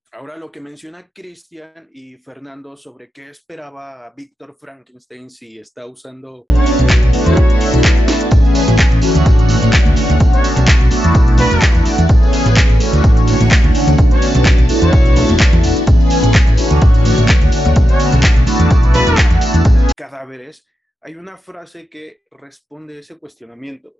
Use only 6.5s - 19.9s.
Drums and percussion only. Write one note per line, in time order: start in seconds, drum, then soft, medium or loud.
6.55 closed hi-hat soft
6.55 cabasa soft
6.66 open hi-hat loud
6.66 cabasa medium
6.79 closed hi-hat medium
6.79 cabasa soft
6.90 kick loud
6.90 clap loud
6.90 closed hi-hat medium
7.03 closed hi-hat soft
7.03 cabasa soft
7.13 open hi-hat loud
7.13 cabasa medium
7.26 closed hi-hat medium
7.26 cabasa soft
7.37 kick loud
7.37 closed hi-hat medium
7.37 cabasa soft
7.50 closed hi-hat soft
7.50 cabasa soft
7.61 open hi-hat loud
7.61 cabasa medium
7.74 closed hi-hat medium
7.74 cabasa soft
7.84 kick loud
7.84 clap loud
7.84 closed hi-hat medium
7.97 closed hi-hat soft
7.97 cabasa soft
8.08 snare medium
8.08 open hi-hat loud
8.08 cabasa medium
8.21 closed hi-hat medium
8.21 cabasa soft
8.31 kick loud
8.31 closed hi-hat medium
8.31 tambourine medium
8.31 cabasa soft
8.44 tambourine soft
8.44 cabasa soft
8.55 open hi-hat loud
8.55 tambourine loud
8.55 cabasa medium
8.68 closed hi-hat medium
8.68 tambourine soft
8.68 low conga medium
8.68 cabasa soft
8.79 kick loud
8.79 clap loud
8.79 closed hi-hat medium
8.91 closed hi-hat soft
8.91 tambourine soft
8.91 cabasa soft
9.02 open hi-hat loud
9.02 tambourine loud
9.02 cabasa medium
9.15 closed hi-hat medium
9.15 tambourine soft
9.15 cabasa soft
9.26 kick loud
9.26 closed hi-hat medium
9.26 tambourine medium
9.26 cabasa soft
9.39 closed hi-hat soft
9.39 tambourine soft
9.39 cabasa soft
9.49 open hi-hat loud
9.49 tambourine loud
9.49 high conga medium
9.49 cabasa medium
9.62 closed hi-hat medium
9.62 tambourine soft
9.62 high conga medium
9.62 cabasa soft
9.73 kick loud
9.73 clap loud
9.73 closed hi-hat medium
9.85 closed hi-hat soft
9.85 tambourine soft
9.85 high conga medium
9.85 cabasa soft
9.96 open hi-hat loud
9.96 tambourine loud
9.96 cabasa medium
10.10 closed hi-hat medium
10.10 tambourine soft
10.10 high conga medium
10.10 cabasa soft
10.20 kick loud
10.20 closed hi-hat medium
10.20 tambourine medium
10.20 cabasa soft
10.33 closed hi-hat soft
10.33 tambourine soft
10.33 cabasa soft
10.44 open hi-hat loud
10.44 tambourine loud
10.44 cabasa medium
10.56 closed hi-hat medium
10.56 tambourine soft
10.56 low conga medium
10.56 cabasa soft
10.67 kick loud
10.67 clap loud
10.67 closed hi-hat medium
10.67 tambourine medium
10.80 closed hi-hat soft
10.80 tambourine soft
10.80 cabasa soft
10.91 open hi-hat loud
10.91 tambourine medium
10.91 cabasa medium
11.04 closed hi-hat medium
11.04 tambourine soft
11.04 cabasa soft
11.14 kick loud
11.14 closed hi-hat medium
11.14 tambourine medium
11.14 cabasa soft
11.27 closed hi-hat soft
11.27 tambourine soft
11.27 cabasa soft
11.38 open hi-hat loud
11.38 tambourine medium
11.38 low conga medium
11.38 cabasa medium
11.51 closed hi-hat medium
11.51 tambourine soft
11.51 cabasa soft
11.62 kick loud
11.62 clap loud
11.62 closed hi-hat medium
11.62 tambourine medium
11.75 closed hi-hat soft
11.75 tambourine soft
11.75 cabasa soft
11.85 open hi-hat loud
11.85 tambourine medium
11.85 cabasa medium
11.98 closed hi-hat medium
11.98 tambourine soft
11.98 cabasa soft
12.09 kick loud
12.09 closed hi-hat medium
12.09 tambourine soft
12.09 cabasa soft
12.23 tambourine soft
12.23 cabasa soft
12.33 open hi-hat loud
12.33 tambourine medium
12.33 cabasa medium
12.46 closed hi-hat medium
12.46 tambourine soft
12.46 low conga medium
12.46 cabasa soft
12.57 kick loud
12.57 clap loud
12.57 closed hi-hat medium
12.69 closed hi-hat soft
12.69 tambourine soft
12.69 cabasa soft
12.80 open hi-hat loud
12.80 tambourine medium
12.80 cabasa medium
12.93 closed hi-hat medium
12.93 tambourine soft
12.93 cabasa soft
13.04 kick loud
13.04 closed hi-hat medium
13.04 tambourine medium
13.04 cabasa soft
13.17 closed hi-hat soft
13.17 tambourine soft
13.17 cabasa soft
13.27 open hi-hat loud
13.27 tambourine medium
13.27 high conga medium
13.27 cabasa medium
13.41 closed hi-hat medium
13.41 tambourine soft
13.41 high conga medium
13.41 cabasa soft
13.51 kick loud
13.51 clap loud
13.51 closed hi-hat medium
13.51 tambourine medium
13.64 closed hi-hat soft
13.64 tambourine soft
13.64 high conga medium
13.64 cabasa soft
13.75 open hi-hat loud
13.75 tambourine medium
13.75 cabasa medium
13.88 closed hi-hat medium
13.88 tambourine soft
13.88 high conga medium
13.88 cabasa soft
13.98 kick loud
13.98 closed hi-hat medium
13.98 tambourine medium
13.98 cabasa soft
14.11 closed hi-hat soft
14.11 tambourine soft
14.11 cabasa soft
14.22 open hi-hat loud
14.22 tambourine loud
14.22 cabasa medium
14.35 closed hi-hat medium
14.35 tambourine soft
14.35 low conga medium
14.35 cabasa soft
14.45 kick loud
14.45 clap loud
14.45 closed hi-hat medium
14.45 tambourine medium
14.58 closed hi-hat soft
14.58 tambourine soft
14.58 cabasa soft
14.69 open hi-hat loud
14.69 tambourine medium
14.69 cabasa medium
14.82 closed hi-hat soft
14.82 tambourine soft
14.82 cabasa soft
14.93 kick loud
14.93 closed hi-hat medium
14.93 tambourine medium
14.93 cabasa soft
15.06 closed hi-hat soft
15.06 tambourine soft
15.06 cabasa soft
15.16 open hi-hat loud
15.16 tambourine medium
15.16 low conga medium
15.16 cabasa medium
15.29 closed hi-hat soft
15.29 tambourine soft
15.29 high conga medium
15.29 cabasa soft
15.40 kick loud
15.40 clap loud
15.40 closed hi-hat medium
15.40 tambourine soft
15.53 closed hi-hat soft
15.53 tambourine soft
15.53 low conga medium
15.53 cabasa soft
15.63 open hi-hat loud
15.63 tambourine medium
15.63 cabasa medium
15.76 closed hi-hat soft
15.76 tambourine soft
15.76 cabasa soft
15.87 kick loud
15.87 closed hi-hat medium
15.87 tambourine medium
15.87 cabasa soft
16.00 tambourine soft
16.00 cabasa soft
16.10 open hi-hat loud
16.10 tambourine medium
16.10 cabasa medium
16.23 closed hi-hat medium
16.23 tambourine soft
16.23 low conga medium
16.23 cabasa soft
16.34 kick loud
16.34 clap loud
16.34 closed hi-hat medium
16.34 tambourine medium
16.47 closed hi-hat soft
16.47 tambourine soft
16.47 cabasa soft
16.57 open hi-hat loud
16.57 tambourine medium
16.57 cabasa medium
16.71 closed hi-hat soft
16.71 tambourine soft
16.71 cabasa soft
16.81 kick loud
16.81 closed hi-hat medium
16.81 tambourine medium
16.81 cabasa soft
16.94 closed hi-hat soft
16.94 tambourine soft
16.94 cabasa soft
17.05 open hi-hat loud
17.05 tambourine medium
17.05 high conga medium
17.05 cabasa medium
17.18 closed hi-hat medium
17.18 tambourine soft
17.18 high conga medium
17.18 cabasa soft
17.29 kick loud
17.29 clap loud
17.29 closed hi-hat medium
17.29 tambourine soft
17.41 closed hi-hat soft
17.41 tambourine soft
17.41 high conga medium
17.41 cabasa soft
17.52 open hi-hat loud
17.52 tambourine medium
17.52 cabasa medium
17.65 closed hi-hat soft
17.65 tambourine soft
17.65 high conga medium
17.65 cabasa soft
17.76 kick loud
17.76 closed hi-hat medium
17.76 tambourine medium
17.76 cabasa soft
17.89 closed hi-hat soft
17.89 tambourine soft
17.89 cabasa soft
17.99 open hi-hat loud
17.99 tambourine medium
17.99 cabasa medium
18.12 closed hi-hat medium
18.12 tambourine soft
18.12 low conga medium
18.12 cabasa soft
18.23 kick loud
18.23 clap loud
18.23 closed hi-hat medium
18.23 tambourine medium
18.36 closed hi-hat soft
18.36 tambourine soft
18.36 cabasa soft
18.47 open hi-hat loud
18.47 tambourine medium
18.47 cabasa medium
18.60 closed hi-hat medium
18.60 tambourine soft
18.60 cabasa soft
18.71 kick loud
18.71 closed hi-hat medium
18.71 tambourine medium
18.71 cabasa soft
18.83 closed hi-hat soft
18.83 tambourine soft
18.83 cabasa soft
18.94 open hi-hat loud
18.94 tambourine medium
18.94 low conga medium
18.94 cabasa medium
19.07 closed hi-hat soft
19.07 tambourine soft
19.07 cabasa soft
19.18 kick loud
19.18 clap loud
19.18 closed hi-hat medium
19.18 tambourine soft
19.31 closed hi-hat soft
19.31 tambourine soft
19.31 cabasa soft
19.41 open hi-hat loud
19.41 tambourine medium
19.41 cabasa medium
19.54 closed hi-hat medium
19.54 tambourine soft
19.54 cabasa soft
19.65 kick loud
19.65 closed hi-hat medium
19.65 tambourine medium
19.65 cabasa soft
19.78 tambourine soft
19.78 cabasa soft
19.89 open hi-hat loud
19.89 tambourine loud
19.89 cabasa medium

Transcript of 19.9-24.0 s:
cadáveres, hay una frase que responde ese cuestionamiento.